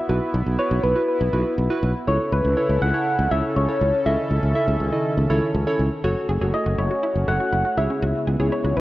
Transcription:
Already playing: analog synth pad B3 E4 F#4, soft synth lead E5
0.09 fretless electric bass B1, synth keys E4 F#4 B4
0.34 fretless electric bass B1
0.46 fretless electric bass B1
0.59 synth keys E4 F#4 B4, soft synth lead C#5
0.71 fretless electric bass B1
0.83 fretless electric bass B1, soft synth lead B4
0.96 synth keys E4 F#4 B4
1.08 soft synth lead B4
1.21 fretless electric bass B1
1.33 fretless electric bass B1, synth keys E4 F#4 B4
1.58 fretless electric bass B1
1.70 synth keys E4 F#4 B4
1.83 fretless electric bass B1
2.07 fretless electric bass C#2, analog synth pad C#3 C#4 E4 A4, synth keys E4 A4 C#5, soft synth lead C#5
2.32 fretless electric bass C#2, soft synth lead B4
2.45 fretless electric bass C#2
2.57 synth keys E4 A4 C#5
2.69 fretless electric bass C#2
2.82 fretless electric bass C#2, soft synth lead F#5
2.94 synth keys E4 A4 C#5
3.19 fretless electric bass C#2
3.31 fretless electric bass C#2, synth keys E4 A4 C#5, soft synth lead E5
3.56 fretless electric bass C#2, soft synth lead C#5
3.68 synth keys E4 A4 C#5
3.81 fretless electric bass C#2
4.06 fretless electric bass C#2, analog synth pad D#3, synth keys E4 A4 D#5, soft synth lead E5
4.31 fretless electric bass C#2
4.43 fretless electric bass C#2
4.55 synth keys E4 A4 E5, soft synth lead E5
4.68 fretless electric bass C#2
4.80 fretless electric bass C#2
4.92 synth keys E4 A4 D#5
5.17 fretless electric bass C#2
5.30 fretless electric bass C#2, synth keys E4 A4 C#5
5.54 fretless electric bass C#2
5.67 synth keys E4 A4 C#5
5.79 fretless electric bass C#2
6.04 fretless electric bass F#1, analog synth pad A3 C#4 F#4, synth keys F#4 A4 C#5, synth arpeggio sound F#4
6.29 fretless electric bass F#1, synth arpeggio sound G#4
6.41 fretless electric bass F#1, synth keys F#4 A4 C#5, synth arpeggio sound G#4
6.54 synth arpeggio sound E4, soft synth lead D#5
6.66 fretless electric bass F#1, synth arpeggio sound F#4
6.78 fretless electric bass F#1, synth arpeggio sound E4, soft synth lead C#5
6.91 synth arpeggio sound F#4
7.03 synth arpeggio sound E4
7.16 fretless electric bass F#1
7.28 fretless electric bass F#1, synth arpeggio sound E4, synth keys F#4 A4 C#5, soft synth lead F#5
7.40 synth arpeggio sound F#4
7.53 fretless electric bass F#1, synth arpeggio sound E4
7.65 synth arpeggio sound F#4
7.78 fretless electric bass C#2, analog synth pad C#3 G#3 B3 E4, synth arpeggio sound E4, synth keys E4 G#4 C#5, soft synth lead E5
7.90 synth arpeggio sound C#4
8.02 fretless electric bass C#2, synth arpeggio sound F#4
8.27 fretless electric bass C#2, synth arpeggio sound G#4
8.40 fretless electric bass C#2, synth keys E4 G#4 C#5, synth arpeggio sound G#4
8.52 synth arpeggio sound E4, soft synth lead C#5
8.64 fretless electric bass C#2, synth arpeggio sound F#4
8.77 fretless electric bass C#2, synth arpeggio sound E4, soft synth lead B4

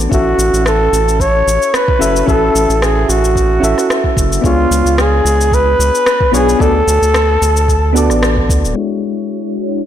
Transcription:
Already playing: synth keys B3 D4 F#4 A4 D5
0.00 cabasa
0.09 analog synth bass A1, synth keys C#4 E4 F#4 A4, kick, cabasa
0.13 flugelhorn F#4, synth keys E5
0.38 analog synth bass A1, cabasa
0.53 analog synth bass A1, cabasa
0.66 flugelhorn A4, cross-stick, cabasa
0.92 analog synth bass A1, cabasa
1.09 cabasa
1.20 flugelhorn C#5, kick, cabasa
1.47 analog synth bass A1, cabasa
1.62 cabasa
1.74 flugelhorn B4, cross-stick, cabasa
1.88 kick
1.99 analog synth bass F#1, synth keys C#4 E4 F#4 A4 E5, cabasa
2.16 cabasa
2.26 analog synth bass A1, synth keys C#4 E4 F#4 A4 E5, flugelhorn A4, kick, cabasa
2.55 analog synth bass A1, cabasa
2.69 analog synth bass A1, cabasa
2.82 flugelhorn G#4, cross-stick, cabasa
3.09 analog synth bass A1, flugelhorn F#4, cabasa
3.25 cabasa
3.36 kick, cabasa
3.60 analog synth bass A1, synth keys C#4 E4 F#4 A4
3.64 synth keys E5, cabasa
3.78 cross-stick, cabasa
3.90 cross-stick, cabasa
4.04 kick
4.17 analog synth bass F#1, kick, cabasa
4.32 cabasa
4.41 analog synth bass C#2, synth keys B3 D4 F4 G#4, flugelhorn F4, kick, cabasa
4.46 synth keys C#5
4.71 analog synth bass C#2, cabasa
4.85 analog synth bass C#2, cabasa
4.98 flugelhorn G#4, cross-stick, cabasa
5.25 analog synth bass C#2, cabasa
5.41 cabasa
5.52 flugelhorn B4, kick, cabasa
5.79 analog synth bass C#2, cabasa
5.95 cabasa
6.06 cross-stick, cabasa
6.21 kick
6.32 analog synth bass B1, synth keys B3 D4 F4 G#4 C#5, flugelhorn G#4, cabasa
6.49 cabasa
6.59 analog synth bass D2, synth keys B3 D4 F#4 A4 D5, flugelhorn A4, kick, cabasa
6.87 analog synth bass D2, cabasa
7.02 analog synth bass D2, cabasa
7.14 cross-stick, cabasa
7.42 analog synth bass D2, cabasa
7.57 cabasa
7.68 kick, cabasa
7.93 synth keys B3 D4 F#4 A4, cabasa
7.98 synth keys D5
8.10 analog synth bass A1, cross-stick, cabasa
8.23 cross-stick, cabasa
8.37 kick
8.49 analog synth bass D2, kick, cabasa
8.64 analog synth bass D1, cabasa
8.74 synth keys G#3 D4 E4 F#4, ambient pad G#3 D4 E4 F#4 C#5
9.04 cabasa
9.58 cabasa

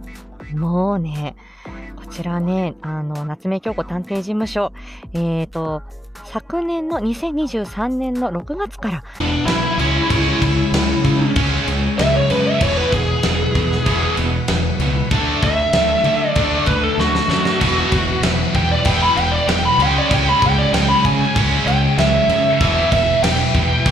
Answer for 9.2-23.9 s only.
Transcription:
Already playing: fingered electric bass E1, distorted electric guitar E2 B2, tonewheel organ E3 B3 F#5, lead electric guitar D4
9.46 fingered electric bass B1, distorted electric guitar E2 B2, lead electric guitar E4, snare, crash
9.78 fingered electric bass C#2, distorted electric guitar C#3 G#3 C#4, tonewheel organ C#4 G#4 C#5, crash
10.10 fingered electric bass C#2, distorted electric guitar C#3 G#3 C#4, kick, crash
10.42 fingered electric bass C#2, distorted electric guitar C#3 G#3, kick, crash
10.72 fingered electric bass C#2, distorted electric guitar C#3 G#3, snare, crash
11.04 fingered electric bass C#3, distorted electric guitar C#3 G#3, kick, crash
11.36 fingered electric bass C#2, distorted electric guitar C#3 G#3 C#4, kick, crash
11.67 fingered electric bass C#2, distorted electric guitar C#3 G#3, crash
11.99 fingered electric bass C#2, distorted electric guitar C#3 G#3, lead electric guitar E5, snare, crash
12.16 lead electric guitar C#5
12.30 fingered electric bass F#2, distorted electric guitar C#3 G#3, lead electric guitar B4, crash
12.47 lead electric guitar E5
12.60 fingered electric bass E1, distorted electric guitar E2 B2 E3, tonewheel organ E4 B4 F#5, lead electric guitar C#5, kick, crash
12.77 lead electric guitar B4
12.92 fingered electric bass E1, distorted electric guitar E2 B2, lead electric guitar G#4, kick, crash
13.23 fingered electric bass E1, distorted electric guitar E2 B2, snare, crash
13.55 distorted electric guitar E2 B2, fingered electric bass E2, kick, crash
13.72 snare
13.85 fingered electric bass E1, distorted electric guitar E2 B2 E3, kick, crash
14.17 fingered electric bass E1, distorted electric guitar E2 B2, crash
14.48 fingered electric bass E1, distorted electric guitar E2 B2, snare, crash
14.79 fingered electric bass C#2, distorted electric guitar E2 B2, crash
15.11 fingered electric bass D2, distorted electric guitar D3 A3 D4, tonewheel organ D4 A4 E5, kick, crash
15.42 fingered electric bass D2, distorted electric guitar D3 A3, lead electric guitar E5, kick, crash
15.73 fingered electric bass D2, distorted electric guitar D3 A3, snare, crash
16.04 fingered electric bass D3, distorted electric guitar D3 A3, crash
16.30 lead electric guitar D5
16.35 fingered electric bass D2, distorted electric guitar D3 A3 D4, kick, crash
16.66 fingered electric bass D2, distorted electric guitar D3 A3, lead electric guitar B4, kick, crash
16.83 lead electric guitar A4
16.98 fingered electric bass D2, distorted electric guitar D3 A3, lead electric guitar F#4, snare
17.15 snare
17.28 fingered electric bass F#2, distorted electric guitar D3 A3, snare
17.45 snare
17.61 fingered electric bass E1, distorted electric guitar E2 B2 E3, tonewheel organ E4 B4 F#5, kick, splash, crash
17.92 fingered electric bass E1, distorted electric guitar E2 B2, kick, snare, crash
18.22 fingered electric bass E1, distorted electric guitar E2 B2, snare, crash
18.54 distorted electric guitar E2 B2 E3, fingered electric bass E2, lead electric guitar G5, kick, crash
18.71 lead electric guitar D5
18.85 fingered electric bass E1, distorted electric guitar E2 B2 E3, lead electric guitar G5, kick, crash
19.02 lead electric guitar B5
19.16 fingered electric bass E1, distorted electric guitar E2 B2, lead electric guitar G5, crash
19.32 lead electric guitar D5
19.47 fingered electric bass E1, distorted electric guitar E2 B2, lead electric guitar G5, snare, crash
19.65 lead electric guitar B5
19.78 fingered electric bass C#2, distorted electric guitar C#3 G#3 C#4, tonewheel organ C#4 G#4 C#5, crash
19.82 lead electric guitar G5
19.98 lead electric guitar D5
20.10 fingered electric bass C#2, distorted electric guitar C#3 G#3 C#4, kick, crash
20.14 lead electric guitar G5
20.29 lead electric guitar B5
20.42 fingered electric bass C#2, distorted electric guitar C#3 G#3, lead electric guitar G5, kick, crash
20.58 lead electric guitar D5
20.73 fingered electric bass C#2, distorted electric guitar C#3 G#3 C#4, lead electric guitar G5, snare, crash
20.89 lead electric guitar B5
21.04 distorted electric guitar C#3 G#3, fingered electric bass C#3, lead electric guitar G#5, kick, crash
21.35 fingered electric bass C#2, distorted electric guitar C#3 G#3 C#4, kick, crash
21.66 fingered electric bass C#2, distorted electric guitar C#3 G#3, lead electric guitar G5, crash
21.98 fingered electric bass C#2, distorted electric guitar C#3 G#3, lead electric guitar E5, snare, crash
22.29 fingered electric bass F#2, distorted electric guitar C#3 G#3, crash
22.60 fingered electric bass E1, distorted electric guitar E2 B2 E3, tonewheel organ E4 B4 E5, kick, crash
22.91 fingered electric bass E1, distorted electric guitar E2 B2, lead electric guitar E5, kick, crash
23.22 fingered electric bass E1, distorted electric guitar E2 B2, lead electric guitar G5, snare, crash
23.54 fingered electric bass E2, distorted electric guitar E2 B2 E3, kick, crash
23.86 fingered electric bass E1, distorted electric guitar E2 B2 E3, kick, crash

